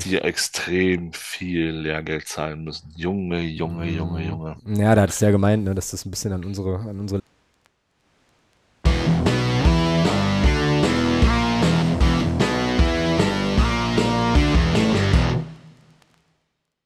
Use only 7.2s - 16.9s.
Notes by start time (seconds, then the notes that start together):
8.85 E1 E2 E3, kick, open hi-hat
9.04 E1 E2
9.24 B1 B2 B3, snare, open hi-hat
9.65 E2 E3 E4, kick, open hi-hat
10.04 G1 G2 G3, snare, open hi-hat
10.43 D2 D3 D4, kick, open hi-hat
10.82 E1 E2 E3, snare, open hi-hat
11.22 A#1 A#2 A#3, kick, open hi-hat
11.61 E1 E2 E3, snare, open hi-hat
11.80 E1 E2
12.00 E1 E2 E3, kick, open hi-hat
12.20 E1 E2
12.40 B1 B2 B3, snare, open hi-hat
12.79 E2 E3 E4, kick, open hi-hat
13.17 G1 G2 G3, snare, open hi-hat
13.57 A#1 A#2 A#3, kick, open hi-hat
13.97 snare, open hi-hat
14.35 D2 D3 D4, kick, open hi-hat
14.54 E1 E2 E3, kick
14.73 A1 A2 A3, snare, open hi-hat
14.93 G1 G2 G3, snare
15.12 E1 E2 B2 E3, kick, crash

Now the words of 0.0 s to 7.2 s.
Die extrem viel Lehrgeld zahlen müssen. Junge, Junge, Junge, Mhm. Junge. Ja, da hat es ja gemeint, ne, dass das ein bisschen an unsere, an unsere